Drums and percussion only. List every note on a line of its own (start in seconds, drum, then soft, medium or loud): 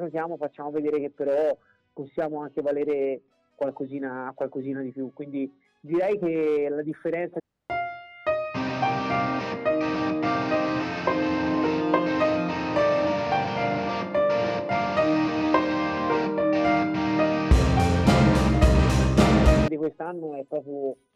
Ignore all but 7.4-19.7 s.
17.51 kick loud
17.51 closed hi-hat medium
17.80 closed hi-hat medium
18.07 snare loud
18.07 closed hi-hat medium
18.35 closed hi-hat medium
18.62 kick loud
18.62 closed hi-hat medium
18.77 snare soft
18.89 closed hi-hat medium
19.17 snare loud
19.17 closed hi-hat medium
19.46 kick medium
19.46 closed hi-hat medium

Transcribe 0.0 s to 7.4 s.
giochiamo, facciamo vedere che però possiamo anche valere qualcosina, qualcosina di più. Quindi direi che la differenza